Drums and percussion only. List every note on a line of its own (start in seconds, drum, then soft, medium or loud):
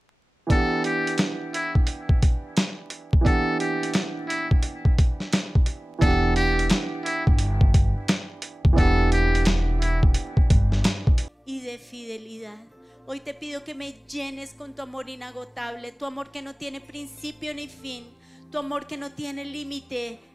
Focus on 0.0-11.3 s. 0.50 kick loud
0.50 closed hi-hat medium
0.84 closed hi-hat medium
1.07 closed hi-hat medium
1.18 snare loud
1.18 closed hi-hat medium
1.54 closed hi-hat medium
1.75 kick medium
1.87 closed hi-hat medium
2.09 kick medium
2.22 kick loud
2.22 closed hi-hat medium
2.57 snare loud
2.57 closed hi-hat loud
2.90 closed hi-hat medium
3.13 kick medium
3.26 kick loud
3.26 closed hi-hat medium
3.60 closed hi-hat medium
3.83 closed hi-hat medium
3.94 snare loud
3.94 closed hi-hat medium
4.30 closed hi-hat medium
4.51 kick medium
4.63 closed hi-hat medium
4.85 kick medium
4.98 kick loud
4.98 closed hi-hat medium
5.20 snare soft
5.33 snare loud
5.33 closed hi-hat loud
5.55 kick medium
5.66 closed hi-hat medium
6.02 kick loud
6.02 closed hi-hat medium
6.36 closed hi-hat medium
6.59 closed hi-hat medium
6.70 finger snap medium
6.70 snare loud
6.70 closed hi-hat loud
7.06 closed hi-hat medium
7.27 kick loud
7.39 closed hi-hat medium
7.61 kick medium
7.74 kick loud
7.74 closed hi-hat medium
8.08 finger snap medium
8.08 snare loud
8.08 closed hi-hat loud
8.42 closed hi-hat medium
8.65 kick loud
8.78 kick loud
8.78 closed hi-hat medium
9.12 closed hi-hat medium
9.35 closed hi-hat medium
9.45 finger snap medium
9.45 snare loud
9.45 closed hi-hat loud
9.82 closed hi-hat medium
10.03 kick medium
10.14 closed hi-hat medium
10.37 kick medium
10.50 kick loud
10.50 closed hi-hat medium
10.72 snare soft
10.84 finger snap medium
10.84 snare loud
10.84 closed hi-hat loud
11.07 kick loud
11.18 closed hi-hat medium